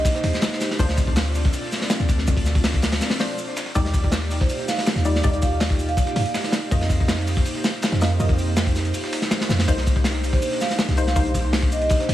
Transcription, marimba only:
0.15 C5
4.40 C5
4.50 C5
4.68 F5
5.42 F5
5.89 F5
5.97 F5
6.16 F5
10.33 C5
10.42 C5
10.61 F5
11.07 F5
11.72 D#5
11.81 D#5
12.00 C5

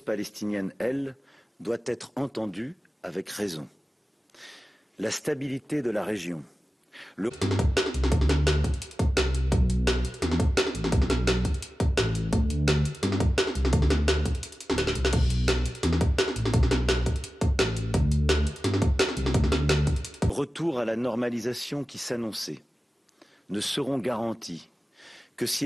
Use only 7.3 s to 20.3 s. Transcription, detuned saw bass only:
7.41 G2
7.94 C2
8.12 D2
9.17 C2
9.52 B1
10.22 E2
10.75 A1
10.92 B1
11.98 A1
12.33 D2
13.03 G2
13.55 C2
13.73 D2
14.70 D1
14.96 C2
15.13 B1
15.83 E2
16.36 A1
16.54 B1
17.59 A1
17.94 D2
18.64 G2
19.17 C2
19.34 D2
20.22 A1

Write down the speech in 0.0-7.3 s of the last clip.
palestinienne, elle, doit être entendue avec raison. La stabilité de la région, le